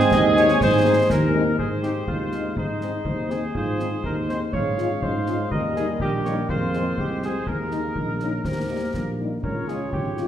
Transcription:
0.00 1.31 G#3 loud
0.00 1.31 C4 loud
0.00 1.07 G#4 loud
0.00 1.31 G#5 loud
0.00 snare medium
0.12 0.53 D#2 medium
0.12 0.24 D#5 loud
0.12 concert bass drum medium
0.12 snare medium
0.35 0.45 G#3 medium
0.35 0.45 C4 medium
0.35 0.45 D#4 medium
0.35 0.60 C#5 medium
0.35 snare medium
0.48 snare medium
0.61 1.02 G#2 medium
0.61 1.08 C5 medium
0.61 concert bass drum medium
0.61 snare medium
0.84 0.93 G#3 medium
0.84 0.93 C4 medium
0.84 0.93 D#4 medium
1.10 1.51 D#2 medium
1.10 1.59 A#4 medium
1.10 1.56 A#4 medium
1.10 concert bass drum medium
1.10 snare medium
1.34 1.43 G#3 medium
1.34 1.43 C4 medium
1.34 1.43 D#4 medium
1.58 2.00 G#2 medium
1.58 2.09 C4 medium
1.58 2.53 G#4 soft
1.58 1.70 G#4 medium
1.58 2.53 C5 soft
1.58 concert bass drum medium
1.82 1.91 G#3 soft
1.82 1.92 C4 soft
1.82 1.92 D#4 soft
1.82 2.06 G4 medium
1.82 snare soft
2.07 2.49 D#2 soft
2.07 3.06 G#3 soft
2.07 2.59 F4 medium
2.07 concert bass drum medium
2.32 2.41 G#3 soft
2.32 2.41 C4 soft
2.32 2.42 D#4 soft
2.32 snare soft
2.57 2.98 G#2 soft
2.57 3.32 D#4 medium
2.57 3.51 G#4 soft
2.57 3.51 C5 soft
2.57 concert bass drum medium
2.81 2.90 G#3 soft
2.81 2.90 C4 soft
2.81 2.91 D#4 soft
2.81 snare soft
3.05 3.47 D#2 soft
3.05 3.53 C4 soft
3.05 concert bass drum medium
3.30 3.39 G#3 soft
3.30 3.39 C4 soft
3.30 3.39 D#4 soft
3.30 4.04 G#4 medium
3.30 snare soft
3.54 3.96 G#2 medium
3.54 4.05 F4 medium
3.54 4.50 G#4 soft
3.54 4.49 C5 soft
3.54 concert bass drum medium
3.78 3.87 G#3 soft
3.78 3.87 C4 soft
3.78 3.88 D#4 soft
3.78 snare soft
4.03 4.45 D#2 medium
4.03 4.53 D#4 soft
4.03 4.16 A#4 medium
4.03 concert bass drum medium
4.27 4.37 G#3 soft
4.27 4.37 C4 soft
4.27 4.37 D#4 soft
4.27 4.40 C5 medium
4.27 snare soft
4.53 4.94 G#2 medium
4.53 4.99 C#4 medium
4.53 5.48 G#4 medium
4.53 5.04 C#5 medium
4.53 5.52 F5 medium
4.53 concert bass drum medium
4.77 4.86 G#3 soft
4.77 4.86 C#4 medium
4.77 4.86 F4 medium
4.77 snare soft
5.02 5.43 G#2 medium
5.02 5.48 G#3 medium
5.02 5.53 C5 medium
5.02 concert bass drum medium
5.26 5.35 G#3 medium
5.26 5.36 C#4 soft
5.26 5.35 F4 soft
5.26 snare soft
5.51 5.92 D#2 medium
5.51 6.51 G3 medium
5.51 6.00 A#4 medium
5.51 5.76 A#4 medium
5.51 5.97 D#5 medium
5.51 concert bass drum medium
5.76 5.85 G3 medium
5.76 5.85 A#3 medium
5.76 5.85 D#4 medium
5.76 5.87 G#4 medium
5.76 snare soft
6.00 6.41 A#1 medium
6.00 6.51 G4 medium
6.00 6.47 A#4 medium
6.00 6.12 D#5 medium
6.00 concert bass drum medium
6.24 6.34 G3 soft
6.24 6.34 A#3 medium
6.24 6.34 D#4 soft
6.24 6.36 C#5 medium
6.24 snare soft
6.49 6.90 F2 medium
6.49 7.01 A#3 medium
6.49 7.01 F4 medium
6.49 7.46 G#4 medium
6.49 7.43 C5 medium
6.49 concert bass drum medium
6.73 6.83 G#3 soft
6.73 6.83 C4 soft
6.73 snare soft
6.98 7.36 C2 medium
6.98 7.48 G#3 medium
6.98 7.23 G4 medium
6.98 concert bass drum medium
7.22 7.31 G#3 soft
7.22 7.31 C4 soft
7.22 7.50 G#4 medium
7.22 snare soft
7.46 7.88 D#2 soft
7.46 7.91 A#3 soft
7.46 8.41 G#4 soft
7.46 8.45 A#4 soft
7.46 8.95 A#4 medium
7.46 concert bass drum medium
7.71 7.80 G#3 soft
7.71 7.80 A#3 soft
7.71 7.80 D#4 soft
7.71 snare soft
7.96 8.37 A#1 soft
7.96 8.07 D#4 medium
7.96 concert bass drum medium
8.20 8.30 G#3 soft
8.20 8.30 A#3 soft
8.20 8.32 C#4 soft
8.20 8.30 D#4 soft
8.20 snare soft
8.44 8.86 D#2 soft
8.44 8.90 C4 medium
8.44 9.19 G4 soft
8.44 9.15 A#4 soft
8.44 concert bass drum medium
8.44 snare soft
8.70 8.79 G3 soft
8.70 8.79 A#3 soft
8.70 8.79 D#4 soft
8.94 9.35 A#1 soft
8.94 9.40 A#3 soft
8.94 concert bass drum medium
8.94 snare soft
9.19 9.28 G3 soft
9.19 9.28 A#3 soft
9.19 9.28 D#4 soft
9.42 9.84 C#2 soft
9.42 10.27 C#4 medium
9.42 10.27 F4 soft
9.42 9.70 A#4 medium
9.42 10.27 C#5 soft
9.42 concert bass drum medium
9.68 9.77 G#3 soft
9.68 9.77 C#4 soft
9.68 9.77 F4 soft
9.68 9.92 G#4 medium
9.68 snare soft
9.93 10.27 G#1 soft
9.93 10.27 G4 medium
9.93 concert bass drum medium
10.17 10.26 G#3 soft
10.17 10.26 C#4 soft
10.17 10.26 F4 soft
10.17 snare soft

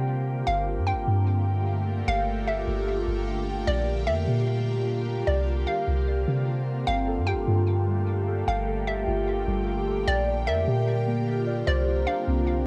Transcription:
0.00 0.45 C3 loud
0.00 0.44 D3 medium
0.00 0.46 A#3 medium
0.00 0.46 C4 medium
0.00 0.44 F4 medium
0.00 0.44 G4 medium
0.47 0.79 G1 loud
0.47 10.03 D3 medium
0.47 3.64 A3 medium
0.47 10.03 A#3 medium
0.47 10.03 F4 medium
0.47 6.83 G4 medium
0.47 0.85 F5 loud
0.78 0.94 G2 loud
0.87 1.63 G5 medium
0.92 1.07 G1 medium
1.07 2.03 G2 loud
2.08 2.65 G1 loud
2.08 2.45 F5 loud
2.48 3.24 E5 medium
2.67 3.06 G1 loud
3.07 3.65 G1 loud
3.67 4.09 A#1 loud
3.67 5.26 G3 medium
3.67 4.05 D5 loud
4.07 4.27 F2 loud
4.07 4.83 E5 loud
4.28 5.24 A#2 loud
5.27 5.66 C2 loud
5.27 6.86 C4 medium
5.27 5.65 D5 loud
5.67 6.05 F5 medium
5.88 6.26 C2 loud
6.28 6.85 C3 loud
6.87 7.19 G1 loud
6.87 10.04 A3 medium
6.87 12.66 G4 medium
6.87 7.25 F5 loud
6.87 8.08 G5 loud
7.08 8.26 A4 medium
7.18 7.34 G2 loud
7.27 8.48 G4 medium
7.27 8.03 G5 medium
7.33 7.47 G1 loud
7.48 8.44 G2 loud
7.48 8.68 F4 medium
7.87 9.07 G3 medium
8.28 8.66 A4 medium
8.47 9.05 G1 loud
8.47 8.85 F5 loud
8.47 9.67 G5 loud
8.68 9.86 A4 medium
8.87 10.07 G4 medium
8.87 9.63 E5 medium
9.07 9.46 G1 loud
9.07 10.07 F4 medium
9.47 10.05 G1 loud
9.47 10.07 G3 medium
9.87 10.07 A4 medium
10.07 10.49 A#1 loud
10.07 12.66 D3 medium
10.07 11.66 G3 medium
10.07 12.66 A#3 medium
10.07 12.66 F4 medium
10.07 10.45 D5 loud
10.07 11.27 G5 loud
10.27 11.46 D5 medium
10.47 10.67 F2 loud
10.47 11.68 A#4 loud
10.47 11.23 E5 medium
10.68 11.63 A#2 loud
10.68 11.68 G4 medium
11.08 11.68 A#3 medium
11.47 11.67 D5 medium
11.67 12.06 C2 loud
11.67 12.66 C4 medium
11.67 12.66 C5 loud
11.67 12.05 D5 loud
11.88 12.66 F4 medium
12.07 12.66 D4 medium
12.07 12.45 F5 medium
12.27 12.66 C2 loud
12.27 12.66 C4 medium

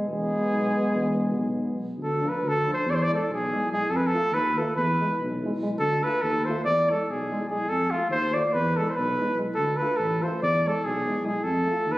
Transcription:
0.06 0.31 E1 medium
0.06 1.81 G#3 medium
0.06 1.79 B3 medium
0.11 1.59 G#4 medium
0.49 0.74 B1 medium
0.92 1.38 E1 medium
1.37 1.70 B1 medium
1.98 2.22 D2 medium
2.03 2.30 A4 medium
2.21 2.30 F3 soft
2.21 2.29 D4 soft
2.29 2.50 B4 medium
2.42 2.66 D2 medium
2.48 2.70 A4 loud
2.65 2.74 F3 soft
2.65 2.73 D4 medium
2.73 2.92 C5 medium
2.86 3.10 E2 medium
2.90 3.05 C5 medium
2.90 2.96 D5 loud
3.03 3.13 D5 loud
3.10 3.18 G#3 medium
3.10 3.17 E4 medium
3.14 3.30 A4 medium
3.29 3.62 B1 medium
3.29 3.69 G#4 medium
3.51 3.60 G#3 medium
3.51 3.58 E4 soft
3.71 3.79 G#3 medium
3.71 3.78 E4 medium
3.71 3.92 G#4 medium
3.89 4.13 F2 medium
3.89 3.98 A4 medium
3.97 4.08 B4 medium
4.07 4.36 A4 loud
4.13 4.22 A3 medium
4.13 4.21 F4 medium
4.32 4.56 D#2 medium
4.32 4.59 B4 medium
4.56 4.67 A3 medium
4.56 4.64 F4 medium
4.56 4.75 A4 medium
4.76 5.00 E2 medium
4.76 5.21 B4 medium
5.00 5.08 G#3 medium
5.00 5.09 E4 medium
5.21 5.52 B1 medium
5.44 5.51 G#3 medium
5.44 5.51 E4 medium
5.59 5.69 G#3 medium
5.59 5.67 E4 medium
5.79 6.02 D2 medium
5.79 6.05 A4 loud
6.03 6.13 A3 medium
6.03 6.10 F4 medium
6.03 6.24 B4 medium
6.22 6.46 D#2 medium
6.22 6.46 A4 loud
6.45 6.55 A3 medium
6.45 6.54 F4 medium
6.45 6.64 C5 medium
6.64 6.88 E2 medium
6.64 6.92 D5 loud
6.89 6.98 G#3 medium
6.89 6.96 E4 medium
6.89 7.12 A4 medium
7.09 7.41 B1 medium
7.09 7.49 G#4 medium
7.27 7.38 G#3 medium
7.27 7.35 E4 soft
7.49 7.57 G#3 medium
7.49 7.56 E4 medium
7.49 7.70 G#4 medium
7.66 7.90 F2 medium
7.66 7.92 A4 loud
7.90 7.98 A3 medium
7.90 7.98 F4 medium
7.90 8.10 F4 medium
8.09 8.33 D#2 medium
8.09 8.35 C5 loud
8.34 8.42 A3 medium
8.34 8.41 F4 medium
8.34 8.54 D5 medium
8.53 8.77 E2 medium
8.53 8.78 B4 medium
8.75 8.85 G#3 medium
8.75 8.83 E4 soft
8.75 8.91 A4 medium
8.90 8.96 C5 medium
8.95 9.30 B1 medium
8.95 9.40 B4 medium
9.18 9.25 G#3 soft
9.18 9.26 E4 soft
9.37 9.44 G#3 medium
9.37 9.46 E4 soft
9.55 9.80 D2 medium
9.55 9.78 A4 medium
9.77 9.87 A3 soft
9.77 9.87 F4 medium
9.77 9.98 B4 medium
9.97 10.22 A1 medium
9.97 10.24 A4 loud
10.21 10.31 A3 medium
10.21 10.29 F4 medium
10.21 10.41 C5 medium
10.42 10.66 E2 medium
10.42 10.69 D5 loud
10.64 10.72 G#3 medium
10.64 10.74 E4 medium
10.64 10.86 A4 medium
10.84 11.16 B1 medium
10.84 11.24 G#4 loud
11.06 11.13 G#3 medium
11.06 11.15 E4 soft
11.24 11.31 G#3 medium
11.24 11.33 E4 medium
11.24 11.45 G#4 medium
11.43 11.67 F2 medium
11.43 11.94 A4 medium
11.65 11.73 A3 soft
11.70 11.77 F4 medium
11.86 11.97 D#2 medium
11.92 11.97 B4 medium

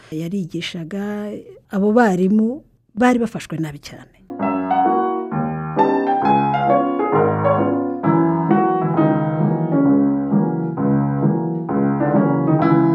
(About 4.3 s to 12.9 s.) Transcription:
4.39 4.78 F#2 medium
4.39 4.69 E5 medium
4.71 5.12 F#5 medium
4.85 5.16 A#3 medium
4.85 5.16 E4 soft
4.85 5.16 F#4 medium
5.31 5.70 D#2 medium
5.76 6.07 B3 medium
5.76 6.07 C#4 soft
5.76 6.07 D#4 medium
5.76 6.07 G4 medium
5.76 6.06 A5 medium
6.07 6.21 G5 medium
6.21 6.61 C#2 medium
6.21 6.52 G#5 loud
6.54 6.68 F5 medium
6.67 6.98 B3 medium
6.67 6.98 C#4 medium
6.67 6.99 F4 medium
6.67 6.97 C#5 medium
6.99 7.13 G#4 medium
7.12 7.52 G#1 medium
7.12 7.52 G#2 medium
7.12 7.43 A#4 medium
7.45 7.53 C#5 medium
7.58 7.89 B3 medium
7.58 7.89 C#4 soft
7.58 7.89 F4 medium
8.03 8.43 F#2 medium
8.03 8.47 E3 medium
8.03 8.46 E4 medium
8.48 8.80 E3 soft
8.48 8.80 F#3 soft
8.48 8.80 A#3 medium
8.48 8.77 F#4 medium
8.81 8.87 E3 medium
8.81 8.86 E4 medium
8.94 9.34 C#2 medium
8.94 9.67 D#4 medium
8.98 9.68 D#3 medium
9.39 9.71 E3 soft
9.39 9.71 F#3 soft
9.39 9.72 A#3 medium
9.72 10.58 C#3 medium
9.72 10.58 C#4 medium
9.85 10.25 C#2 medium
10.31 10.63 E3 soft
10.31 10.63 F#3 soft
10.31 10.63 A#3 medium
10.77 11.17 C#2 medium
10.77 11.16 C#3 medium
11.22 11.54 E3 soft
11.22 11.54 F#3 soft
11.22 11.54 A#3 medium
11.69 12.08 C#2 medium
12.00 12.07 D3 medium
12.00 12.05 D4 medium
12.14 12.45 E3 medium
12.14 12.45 F#3 soft
12.14 12.45 A#3 medium
12.14 12.46 C#4 medium
12.18 12.44 C#3 medium
12.47 12.53 D#3 medium
12.47 12.52 D#4 medium
12.59 12.95 C#2 medium
12.59 12.95 C#3 medium
12.59 12.95 E4 loud
12.63 12.95 E3 medium

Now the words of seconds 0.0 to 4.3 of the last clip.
yarigishaga. Abo barimu bari bafashwe nabi cyane.